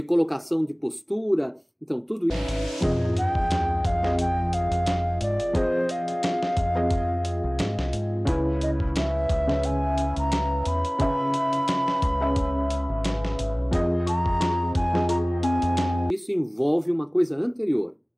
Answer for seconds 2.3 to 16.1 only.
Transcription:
2.30 2.48 G#1 medium
2.30 2.83 C#3 medium
2.30 2.84 C#4 medium
2.30 2.83 D#4 medium
2.30 2.44 B4 loud
2.30 2.84 B4 medium
2.30 2.83 E5 medium
2.30 riser medium
2.34 snare medium
2.48 2.64 G#1 medium
2.48 closed hi-hat medium
2.81 3.81 F2 loud
2.81 3.98 F3 medium
2.81 3.98 C4 medium
2.81 3.99 G#4 medium
2.81 3.99 D#5 loud
2.81 kick loud
2.81 closed hi-hat medium
2.81 sub drop medium
3.17 3.88 G5 loud
3.17 closed hi-hat medium
3.35 kick loud
3.51 snare loud
3.51 closed hi-hat medium
3.85 4.68 F2 loud
3.85 4.19 F5 loud
3.85 kick medium
3.85 closed hi-hat medium
4.03 4.17 F3 medium
4.03 4.18 C4 medium
4.03 4.18 G#4 medium
4.03 4.18 D#5 medium
4.03 snare soft
4.19 4.56 G5 loud
4.19 closed hi-hat medium
4.53 5.21 F5 loud
4.53 closed hi-hat medium
4.71 5.18 F2 medium
4.71 closed hi-hat soft
4.86 snare loud
4.86 closed hi-hat medium
5.21 5.37 G#2 medium
5.21 5.58 D5 loud
5.21 closed hi-hat medium
5.40 closed hi-hat soft
5.53 6.70 F3 medium
5.53 6.71 C4 medium
5.53 6.72 G#4 medium
5.53 5.92 C5 loud
5.53 6.72 D#5 loud
5.53 kick loud
5.53 closed hi-hat medium
5.89 7.94 F5 loud
5.89 closed hi-hat medium
6.08 closed hi-hat soft
6.23 snare loud
6.23 closed hi-hat medium
6.43 snare medium
6.57 7.40 F2 loud
6.57 kick medium
6.57 closed hi-hat medium
6.75 6.90 F3 medium
6.75 6.90 C4 medium
6.75 6.90 G#4 medium
6.75 6.90 D#5 medium
6.91 kick loud
6.91 closed hi-hat medium
7.25 closed hi-hat medium
7.44 7.58 C2 medium
7.59 7.76 G#2 loud
7.59 snare loud
7.59 closed hi-hat medium
7.78 7.91 C2 medium
7.78 snare medium
7.93 8.24 G#2 medium
7.93 closed hi-hat medium
8.25 9.27 C#2 loud
8.25 9.43 C#3 loud
8.25 9.43 C#4 medium
8.25 9.44 E4 loud
8.25 9.44 B4 medium
8.25 kick loud
8.25 closed hi-hat medium
8.61 8.71 D#5 medium
8.61 closed hi-hat medium
8.80 kick medium
8.96 9.67 E5 medium
8.96 snare loud
8.96 closed hi-hat medium
9.29 10.13 C#2 loud
9.29 kick loud
9.29 closed hi-hat medium
9.47 9.62 C#3 medium
9.47 9.62 C#4 medium
9.47 9.63 B4 medium
9.47 9.63 E5 medium
9.47 snare soft
9.63 10.18 G#5 loud
9.63 closed hi-hat medium
9.98 closed hi-hat medium
10.16 10.63 C#2 medium
10.16 10.69 A#5 loud
10.16 closed hi-hat soft
10.32 snare loud
10.32 closed hi-hat medium
10.66 10.83 E2 medium
10.66 13.40 B5 loud
10.66 closed hi-hat medium
10.85 closed hi-hat soft
10.99 12.16 C#3 medium
10.99 12.16 C#4 medium
10.99 12.17 B4 medium
10.99 12.17 E5 loud
10.99 kick loud
10.99 closed hi-hat medium
11.34 closed hi-hat medium
11.53 closed hi-hat soft
11.68 snare loud
11.68 closed hi-hat medium
11.88 snare medium
12.02 12.86 C#2 loud
12.02 kick medium
12.02 closed hi-hat medium
12.21 12.35 C#3 medium
12.21 12.35 C#4 medium
12.21 12.36 B4 medium
12.21 12.36 E5 medium
12.36 kick loud
12.36 closed hi-hat medium
12.70 closed hi-hat medium
12.89 13.39 G#1 medium
13.05 snare loud
13.05 closed hi-hat medium
13.25 snare soft
13.39 13.58 G#1 medium
13.39 closed hi-hat medium
13.58 13.71 B1 medium
13.71 14.72 F2 loud
13.71 14.89 F3 medium
13.71 14.89 C4 medium
13.71 16.10 C4 medium
13.71 14.90 G#4 medium
13.71 14.90 D#5 loud
13.71 kick loud
13.71 closed hi-hat medium
14.07 14.39 F4 medium
14.07 14.72 A#5 loud
14.07 closed hi-hat medium
14.26 kick medium
14.41 15.06 F4 medium
14.41 snare loud
14.41 closed hi-hat medium
14.75 15.59 F2 loud
14.75 15.07 G#5 loud
14.75 kick medium
14.75 closed hi-hat medium
14.93 15.08 F3 medium
14.93 15.08 C4 medium
14.93 15.09 G#4 medium
14.93 15.09 D#5 medium
14.93 snare soft
15.09 15.30 F4 medium
15.09 15.17 A#5 loud
15.09 closed hi-hat medium
15.43 15.76 C4 medium
15.43 16.10 G#5 loud
15.43 closed hi-hat medium
15.62 16.09 F2 medium
15.62 closed hi-hat soft
15.77 snare loud
15.77 closed hi-hat medium

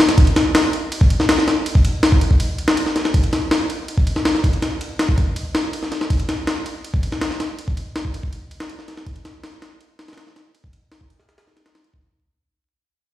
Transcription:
0.09 snare medium
0.09 ride medium
0.18 kick loud
0.18 ride medium
0.27 ride soft
0.36 snare medium
0.36 ride medium
0.55 snare loud
0.55 ride medium
0.73 ride medium
0.92 ride medium
1.01 kick medium
1.10 ride medium
1.20 snare soft
1.29 snare loud
1.29 ride medium
1.38 snare soft
1.48 snare medium
1.48 ride medium
1.66 ride medium
1.75 kick loud
1.85 ride medium
2.03 snare loud
2.03 ride medium
2.12 kick medium
2.21 ride medium
2.31 kick medium
2.40 ride medium
2.58 ride medium
2.68 snare loud
2.77 ride medium
2.86 snare soft
2.96 snare soft
2.96 ride medium
3.05 snare soft
3.14 kick loud
3.14 ride medium
3.23 ride soft
3.33 snare medium
3.33 ride medium
3.51 snare loud
3.51 ride medium
3.70 ride medium
3.88 ride medium
3.98 kick medium
4.07 ride medium
4.16 snare soft
4.25 snare loud
4.25 ride medium
4.35 snare soft
4.44 kick medium
4.44 ride medium
4.53 ride soft
4.62 snare soft
4.62 ride medium
4.81 ride medium
4.99 snare loud
4.99 ride medium
5.09 kick medium
5.18 kick medium
5.18 ride medium
5.36 ride medium
5.55 snare loud
5.55 ride medium
5.73 ride medium
5.83 snare soft
5.92 snare soft
5.92 ride medium
6.01 snare soft
6.10 kick loud
6.10 ride medium
6.20 ride soft
6.29 snare medium
6.29 ride medium
6.47 snare loud
6.47 ride medium
6.66 ride medium
6.84 ride medium
6.94 kick medium
7.03 ride medium
7.12 snare soft
7.21 snare loud
7.21 ride medium
7.31 snare soft
7.40 snare medium
7.40 ride medium
7.59 ride medium
7.68 kick medium
7.77 ride medium
7.96 snare loud
7.96 ride medium
8.05 kick medium
8.14 ride medium
8.23 kick medium
8.33 ride medium
8.51 ride medium
8.60 snare loud
8.69 ride medium
8.79 snare soft
8.88 snare soft
8.88 ride medium
8.97 snare soft
9.06 kick loud
9.06 ride medium
9.16 ride soft
9.25 snare medium
9.25 ride medium
9.44 snare loud
9.44 ride medium
9.62 snare loud
9.62 ride medium
9.81 ride medium
9.99 snare loud
9.99 ride medium
10.08 snare medium
10.08 ride medium
10.13 snare medium
10.13 ride medium
10.17 snare loud
10.17 ride medium
10.27 snare soft
10.36 snare medium
10.36 ride medium
10.55 ride medium
10.64 kick medium
10.73 ride medium
10.92 snare loud
10.92 ride medium
11.01 kick medium
11.10 ride medium
11.20 snare soft
11.29 snare soft
11.29 ride medium
11.38 snare medium
11.38 ride medium
11.47 snare soft
11.57 snare soft
11.57 ride medium
11.66 snare medium
11.66 ride medium
11.75 snare medium
11.75 ride medium
11.84 ride medium
11.94 kick medium

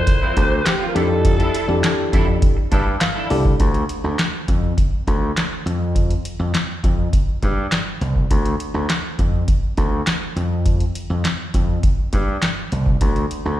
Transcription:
0.00 0.20 C4 medium
0.00 0.20 E4 medium
0.00 0.20 F4 medium
0.00 0.21 A4 medium
0.00 0.67 C5 loud
0.07 muted clean electric guitar stroke soft
0.07 kick loud
0.07 closed hi-hat medium
0.22 0.35 F3 medium
0.22 0.36 C4 medium
0.22 0.36 E4 medium
0.37 0.60 D2 medium
0.37 muted clean electric guitar stroke soft
0.37 kick medium
0.37 closed hi-hat medium
0.51 muted clean electric guitar stroke medium
0.66 0.87 G4 loud
0.66 muted clean electric guitar stroke medium
0.66 snare loud
0.66 clap medium
0.66 closed hi-hat medium
0.80 0.95 F3 medium
0.80 0.94 C4 medium
0.80 0.94 F4 medium
0.88 0.97 A#4 medium
0.95 1.42 F2 loud
0.95 1.06 D4 medium
0.95 1.54 D4 medium
0.95 1.54 E4 medium
0.95 1.06 E4 medium
0.95 1.54 G4 medium
0.95 2.13 A4 loud
0.95 1.54 A4 medium
0.95 1.07 A4 medium
0.95 closed hi-hat medium
1.10 muted clean electric guitar stroke medium
1.25 muted clean electric guitar stroke soft
1.25 kick loud
1.25 closed hi-hat medium
1.39 1.53 D4 medium
1.39 1.54 E4 medium
1.39 1.53 A4 medium
1.39 closed hi-hat medium
1.54 1.65 D4 medium
1.54 1.65 E4 medium
1.54 1.66 A4 medium
1.54 closed hi-hat medium
1.68 1.80 F2 loud
1.68 2.55 D4 medium
1.68 2.55 E4 medium
1.68 2.56 G4 medium
1.68 2.56 A4 medium
1.68 muted clean electric guitar stroke soft
1.83 muted clean electric guitar stroke medium
1.83 snare loud
1.83 clap loud
1.83 closed hi-hat medium
1.98 muted clean electric guitar stroke soft
2.12 2.36 F2 medium
2.12 2.26 D4 medium
2.12 2.27 E4 loud
2.12 2.26 A4 loud
2.12 kick loud
2.12 closed hi-hat medium
2.27 muted clean electric guitar stroke soft
2.42 kick loud
2.42 closed hi-hat medium
2.57 muted clean electric guitar stroke soft
2.71 2.95 G2 medium
2.71 2.85 D4 medium
2.71 2.86 E4 medium
2.71 2.85 A4 medium
2.71 2.99 A5 medium
2.71 kick medium
2.71 closed hi-hat medium
2.87 muted clean electric guitar stroke medium
3.01 3.56 F5 medium
3.01 muted clean electric guitar stroke soft
3.01 snare loud
3.01 clap loud
3.01 closed hi-hat medium
3.15 3.29 D4 medium
3.15 3.30 E4 medium
3.15 3.29 A4 medium
3.30 3.54 C2 loud
3.30 3.52 D4 medium
3.30 3.52 E4 medium
3.30 3.52 G4 medium
3.30 3.52 A4 loud
3.30 muted clean electric guitar stroke soft
3.30 open hi-hat medium
3.45 muted clean electric guitar stroke soft
3.45 kick loud
3.60 3.83 D2 loud
3.60 kick loud
3.60 closed hi-hat medium
3.74 closed hi-hat soft
3.89 closed hi-hat medium
4.04 4.16 D2 medium
4.19 snare loud
4.19 clap medium
4.19 closed hi-hat medium
4.48 4.72 F2 medium
4.48 kick medium
4.48 closed hi-hat medium
4.78 kick loud
4.78 closed hi-hat medium
5.07 5.31 D2 medium
5.07 kick medium
5.07 closed hi-hat medium
5.37 snare loud
5.37 clap medium
5.37 closed hi-hat medium
5.66 6.13 F2 medium
5.66 closed hi-hat medium
5.95 kick medium
5.95 closed hi-hat medium
6.11 closed hi-hat medium
6.25 closed hi-hat medium
6.39 6.51 F2 loud
6.54 snare loud
6.54 clap medium
6.54 closed hi-hat medium
6.84 7.07 F2 medium
6.84 kick loud
6.84 closed hi-hat medium
7.13 kick loud
7.13 closed hi-hat medium
7.42 7.66 G2 medium
7.42 kick medium
7.42 closed hi-hat medium
7.72 snare loud
7.72 clap medium
7.72 closed hi-hat medium
8.01 8.25 C2 medium
8.01 closed hi-hat medium
8.16 kick medium
8.31 8.54 D2 loud
8.31 kick medium
8.31 closed hi-hat medium
8.46 closed hi-hat soft
8.60 closed hi-hat medium
8.74 8.86 D2 medium
8.89 snare loud
8.89 clap medium
8.89 closed hi-hat medium
9.19 9.42 F2 medium
9.19 kick medium
9.19 closed hi-hat medium
9.48 kick loud
9.48 closed hi-hat medium
9.77 10.01 D2 medium
9.77 kick medium
9.77 closed hi-hat medium
10.07 snare loud
10.07 clap medium
10.07 closed hi-hat medium
10.36 10.83 F2 medium
10.36 closed hi-hat medium
10.66 kick medium
10.66 closed hi-hat medium
10.80 closed hi-hat soft
10.95 closed hi-hat medium
11.10 11.22 F2 medium
11.25 snare loud
11.25 clap medium
11.25 closed hi-hat medium
11.54 11.78 F2 medium
11.54 kick medium
11.54 closed hi-hat medium
11.83 kick loud
11.83 closed hi-hat medium
12.13 12.36 G2 medium
12.13 kick medium
12.13 closed hi-hat medium
12.42 snare loud
12.42 clap medium
12.42 closed hi-hat medium
12.72 12.95 C2 loud
12.72 closed hi-hat medium
12.86 kick medium
13.01 13.25 D2 loud
13.01 kick medium
13.01 closed hi-hat medium
13.16 closed hi-hat soft
13.31 closed hi-hat medium
13.45 13.57 D2 medium

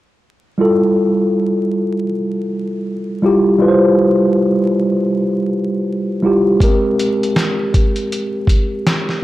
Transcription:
0.58 2.02 G3 medium
0.58 2.03 E4 medium
0.58 2.04 F4 medium
0.58 2.04 A4 medium
3.22 3.57 G3 medium
3.22 3.58 E4 medium
3.22 3.60 F4 medium
3.22 3.60 G4 medium
3.58 5.03 G3 medium
3.58 5.03 E4 medium
3.58 5.04 F4 medium
3.58 3.69 B4 medium
3.68 5.08 C5 medium
6.23 6.59 G3 medium
6.23 6.59 E4 medium
6.23 6.60 F4 medium
6.23 6.60 G4 medium
6.60 8.03 G#3 medium
6.60 6.69 A#3 medium
6.60 8.05 G4 medium
6.60 8.05 A#4 medium
6.60 kick loud
6.60 closed hi-hat medium
6.68 8.07 C4 medium
6.99 closed hi-hat medium
7.23 closed hi-hat soft
7.36 snare medium
7.36 closed hi-hat medium
7.74 kick medium
7.74 closed hi-hat medium
7.96 closed hi-hat soft
8.12 closed hi-hat medium
8.47 kick medium
8.47 closed hi-hat medium
8.87 snare loud
8.87 closed hi-hat medium
9.09 snare soft

